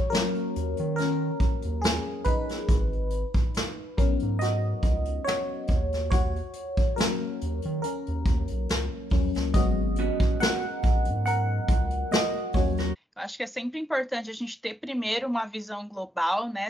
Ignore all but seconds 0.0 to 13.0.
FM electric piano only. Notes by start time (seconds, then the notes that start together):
Already playing: F#4 C#5
0.10 F#3 A#3 C#4 A#4
0.96 C#4 A#4
1.82 C#4 G#4
2.25 D#4 B4
3.97 F#3 B3 C#4 A#4
4.39 F#4 D#5
5.25 F#4 C#5
6.10 F#4 C#5
6.96 F#3 A#3 C#4 A#4
7.82 C#4 A#4
9.12 F#3 A#3 C#4
9.54 F#3 G#3 B3 C#4 F#4 D#5
10.40 A#4 F#5
11.26 A#4 F#5
12.12 F#4 D#5
12.54 F#3 A#3 C#4 F#4 C#5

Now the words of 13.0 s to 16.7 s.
Eu acho que é sempre importante a gente ter primeiro uma visão global, né?